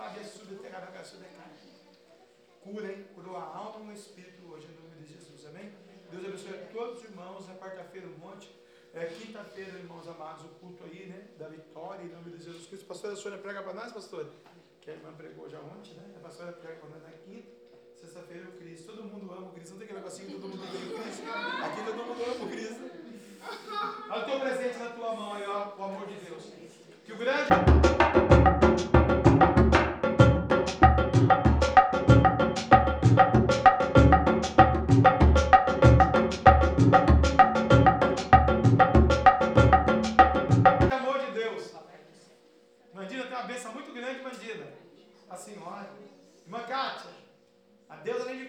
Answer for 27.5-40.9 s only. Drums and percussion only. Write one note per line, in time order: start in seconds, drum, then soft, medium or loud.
27.51 bombo rim medium
27.51 cowbell medium
27.51 djembe slap medium
27.51 shekere soft
27.66 bombo low loud
27.66 djembe slap medium
27.66 high conga medium
27.66 djembe tone medium
27.66 djembe bass medium
27.83 bombo rim soft
27.83 cowbell medium
27.83 djembe tone medium
27.83 high conga soft
27.83 djembe tone medium
27.83 shekere soft
28.00 djembe slap loud
28.00 high conga soft
28.14 cowbell medium
28.14 djembe slap medium
28.14 high conga medium
28.14 djembe tone medium
28.30 bombo low loud
28.30 cowbell medium
28.30 djembe tone loud
28.30 djembe bass medium
28.30 low conga medium
28.30 shekere medium
28.46 bombo rim medium
28.46 djembe tone medium
28.61 bombo rim soft
28.61 cowbell soft
28.61 djembe slap medium
28.61 high conga medium
28.61 djembe tone loud
28.61 shekere soft
28.78 djembe slap soft
28.78 shekere soft
28.94 bombo rim soft
28.94 bombo low loud
28.94 cowbell soft
28.94 djembe tone loud
28.94 djembe bass medium
29.09 bombo rim soft
29.09 cowbell soft
29.09 djembe slap medium
29.09 high conga medium
29.09 djembe tone medium
29.25 bombo rim soft
29.25 djembe tone loud
29.25 low conga medium
29.25 shekere medium
29.41 bombo rim medium
29.41 cowbell medium
29.41 high conga soft
29.41 djembe tone loud
29.57 bombo low loud
29.57 djembe slap medium
29.57 high conga medium
29.57 djembe bass medium
29.72 bombo rim soft
29.72 cowbell soft
29.72 djembe slap soft
29.72 djembe tone medium
29.72 shekere soft
29.75 djembe slap loud
29.88 djembe slap soft
30.03 cowbell soft
30.03 djembe slap medium
30.03 high conga medium
30.19 bombo low loud
30.19 cowbell medium
30.19 low conga medium
30.19 djembe bass medium
30.19 shekere medium
30.35 djembe slap soft
30.35 djembe tone medium
30.50 cowbell medium
30.50 djembe slap medium
30.50 high conga medium
30.67 bombo rim soft
30.67 djembe slap soft
30.67 shekere soft
30.82 bombo rim medium
30.82 bombo low medium
30.82 djembe bass medium
30.98 cowbell medium
30.98 djembe slap medium
30.98 high conga medium
30.98 djembe tone medium
31.13 bombo rim soft
31.13 low conga medium
31.13 shekere medium
31.30 bombo rim medium
31.30 cowbell soft
31.45 bombo rim soft
31.45 bombo low medium
31.45 djembe slap medium
31.45 high conga medium
31.45 djembe bass medium
31.61 cowbell soft
31.61 high conga soft
31.61 djembe tone medium
31.61 shekere soft
31.77 bombo rim loud
31.93 cowbell soft
31.93 djembe slap medium
31.93 high conga medium
31.93 shekere soft
32.08 bombo low loud
32.08 cowbell medium
32.08 low conga medium
32.08 djembe bass medium
32.08 shekere medium
32.25 bombo rim medium
32.25 djembe slap soft
32.25 djembe tone medium
32.39 cowbell medium
32.39 djembe slap medium
32.39 high conga medium
32.56 bombo rim soft
32.56 djembe slap soft
32.56 shekere medium
32.71 bombo rim loud
32.71 bombo low loud
32.71 cowbell soft
32.71 djembe bass medium
32.87 cowbell soft
32.87 djembe slap medium
32.87 djembe tone medium
33.03 bombo rim soft
33.03 low conga medium
33.03 shekere medium
33.17 bombo rim medium
33.17 cowbell medium
33.33 bombo rim soft
33.33 bombo low loud
33.33 djembe slap medium
33.33 high conga medium
33.33 djembe bass medium
33.49 cowbell medium
33.49 djembe tone medium
33.49 high conga soft
33.49 shekere medium
33.66 bombo rim loud
33.80 cowbell medium
33.80 djembe slap medium
33.80 high conga medium
33.80 shekere soft
33.95 bombo low loud
33.95 cowbell medium
33.95 low conga medium
33.95 djembe bass medium
33.95 shekere medium
34.11 bombo rim medium
34.11 djembe slap soft
34.11 djembe tone medium
34.26 cowbell medium
34.26 djembe slap medium
34.26 high conga medium
34.43 bombo rim soft
34.43 djembe slap soft
34.43 shekere soft
34.58 bombo rim loud
34.58 bombo low loud
34.58 cowbell medium
34.58 djembe bass medium
34.73 djembe slap medium
34.73 high conga medium
34.73 djembe tone medium
34.89 bombo rim soft
34.89 low conga medium
34.89 shekere medium
35.05 bombo rim medium
35.05 cowbell medium
35.20 bombo rim soft
35.20 bombo low loud
35.20 djembe slap medium
35.20 high conga medium
35.20 djembe bass medium
35.36 cowbell medium
35.36 djembe tone medium
35.36 high conga soft
35.36 shekere medium
35.53 bombo rim loud
35.67 cowbell medium
35.67 djembe slap medium
35.67 high conga medium
35.67 shekere soft
35.82 bombo rim soft
35.82 bombo low loud
35.82 cowbell medium
35.82 high conga soft
35.82 low conga medium
35.82 djembe bass medium
35.82 shekere medium
35.99 bombo rim medium
35.99 high conga soft
35.99 djembe tone medium
35.99 shekere soft
36.14 cowbell medium
36.14 djembe slap medium
36.14 high conga medium
36.31 djembe slap soft
36.31 high conga soft
36.31 shekere soft
36.46 bombo rim loud
36.46 bombo low loud
36.46 cowbell medium
36.46 djembe slap soft
36.46 djembe bass medium
36.61 cowbell medium
36.61 djembe slap medium
36.61 high conga medium
36.61 djembe tone medium
36.61 shekere soft
36.78 low conga medium
36.78 shekere medium
36.93 bombo rim medium
36.93 cowbell medium
36.93 djembe slap soft
36.93 shekere soft
37.08 bombo low loud
37.08 djembe slap medium
37.08 djembe bass medium
37.08 low conga soft
37.23 cowbell soft
37.23 djembe tone medium
37.23 low conga soft
37.23 shekere soft
37.39 bombo rim loud
37.39 djembe slap soft
37.39 high conga medium
37.55 cowbell soft
37.55 djembe slap medium
37.55 high conga medium
37.55 shekere soft
37.70 bombo low loud
37.70 cowbell medium
37.70 low conga medium
37.70 djembe bass medium
37.70 shekere medium
37.86 bombo rim medium
37.86 djembe slap soft
37.86 djembe tone medium
38.01 cowbell medium
38.01 djembe slap medium
38.01 high conga medium
38.17 bombo rim soft
38.17 djembe slap soft
38.17 shekere soft
38.33 bombo rim loud
38.33 bombo low loud
38.48 cowbell medium
38.48 djembe slap medium
38.48 djembe tone medium
38.48 high conga medium
38.64 bombo rim soft
38.64 low conga medium
38.64 shekere medium
38.79 bombo rim loud
38.79 cowbell medium
38.94 bombo rim soft
38.94 bombo low loud
38.94 djembe slap medium
38.94 high conga medium
38.94 djembe bass medium
39.09 cowbell medium
39.09 high conga soft
39.09 djembe tone medium
39.09 shekere soft
39.26 bombo rim loud
39.40 cowbell medium
39.40 djembe slap medium
39.40 high conga medium
39.40 shekere soft
39.55 bombo low loud
39.55 cowbell medium
39.55 low conga medium
39.55 djembe bass medium
39.55 shekere medium
39.73 bombo rim medium
39.73 djembe slap soft
39.73 djembe tone medium
39.87 cowbell medium
39.87 djembe slap medium
39.87 high conga medium
40.04 bombo rim soft
40.04 djembe slap soft
40.04 shekere soft
40.19 bombo rim loud
40.19 cowbell medium
40.19 djembe bass medium
40.34 cowbell soft
40.34 djembe slap medium
40.34 high conga medium
40.34 djembe tone medium
40.49 bombo rim soft
40.49 low conga medium
40.49 shekere medium
40.65 bombo rim medium
40.65 cowbell medium
40.80 bombo rim soft
40.80 bombo low loud
40.80 djembe slap medium
40.80 high conga medium
40.80 djembe bass medium